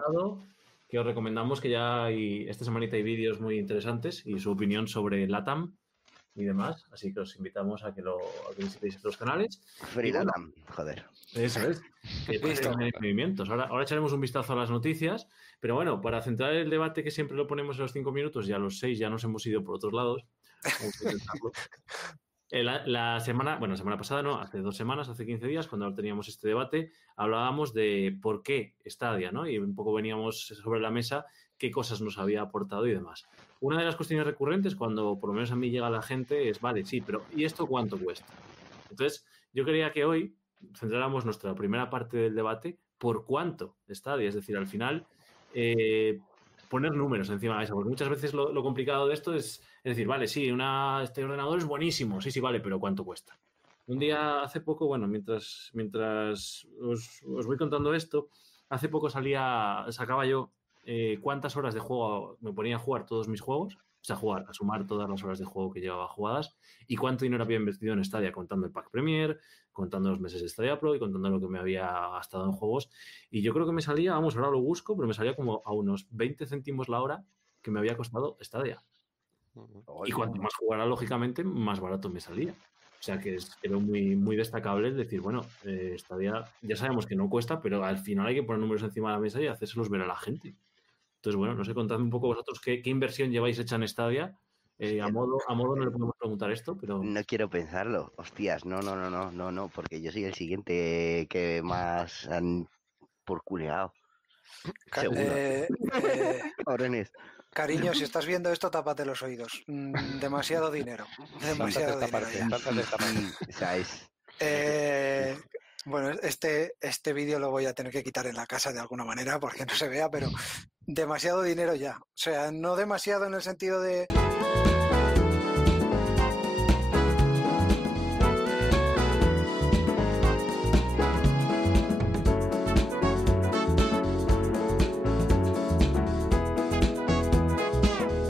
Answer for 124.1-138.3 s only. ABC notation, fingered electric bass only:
X:1
M:4/4
L:1/16
Q:"Swing 16ths" 1/4=118
K:F#m
V:1 name="Fingered electric bass" clef=bass
F,,, z2 A,,, E,,2 C,,2 E,,2 z D,, E,, z G,,, =G,,, | G,,, z2 A,,, B,,,2 C,,2 C,2 z F,, z2 ^E,,,2 | F,,, z2 A,,, C,,2 B,,,2 E,,2 z D,, E,, z G,,, =G,,, | G,,, z2 A,,, B,,,2 C,,2 C,2 z F,, z2 ^E,,,2 |
F,,,2 z F,,, z2 F,,,2 F,,2 z E,, z2 ^E,,,2 | F,,,2 z F,,, z2 A,,,2 F,,2 z E,, C,,2 ^D,,,2 | E,,,2 z E,,, z2 E,,,2 E,,2 z B,,, z2 ^D,,,2 |]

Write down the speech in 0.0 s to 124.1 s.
Estado, que os recomendamos que ya hay, esta semanita hay vídeos muy interesantes y su opinión sobre LATAM y demás. Así que os invitamos a que lo a que visitéis estos canales. Bueno, joder. Eso es. Que movimientos. Ahora, ahora echaremos un vistazo a las noticias. Pero bueno, para centrar el debate que siempre lo ponemos en los cinco minutos y a los seis ya nos hemos ido por otros lados. Eh, La, semana, bueno, semana pasada no, hace dos semanas, hace 15 días, cuando teníamos este debate, hablábamos de por qué Stadia, ¿no? Y un poco veníamos sobre la mesa qué cosas nos había aportado y demás. Una de las cuestiones recurrentes, cuando por lo menos a mí llega la gente, es, vale, sí, pero ¿y esto cuánto cuesta? Entonces, yo quería que hoy centráramos nuestra primera parte del debate por cuánto Stadia, es decir, al final, eh, poner números encima de la mesa, porque muchas veces lo, complicado de esto es, es decir, vale, sí, una, este ordenador es buenísimo, sí, sí, vale, pero ¿cuánto cuesta? Un día, hace poco, bueno, mientras, mientras os, os voy contando esto, hace poco salía, sacaba yo eh, cuántas horas de juego me ponía a jugar todos mis juegos, o sea, jugar, a sumar todas las horas de juego que llevaba jugadas y cuánto dinero había invertido en Stadia, contando el pack Premier, contando los meses de Stadia Pro y contando lo que me había gastado en juegos. Y yo creo que me salía, vamos, ahora lo busco, pero me salía como a unos 20 céntimos la hora que me había costado Stadia. Y cuanto más jugara, lógicamente, más barato me salía. O sea que es, muy, muy destacable decir, bueno, eh, Stadia ya sabemos que no cuesta, pero al final hay que poner números encima de la mesa y hacérselos ver a la gente. Entonces, bueno, no sé, contadme un poco vosotros qué, qué inversión lleváis hecha en Stadia Eh, a, modo, a modo no le podemos preguntar esto, pero... No quiero pensarlo. Hostias, no, no, no, no, no, no, porque yo soy el siguiente que más han porculeado. Seguro. eh, eh, Cabrones. cariño, si estás viendo esto, tápate los oídos. Mm, demasiado dinero. Demasiado dinero. parte, parte. Eh, bueno, este, este vídeo lo voy a tener que quitar en la casa de alguna manera porque no se vea, pero demasiado dinero ya. O sea, no demasiado en el sentido de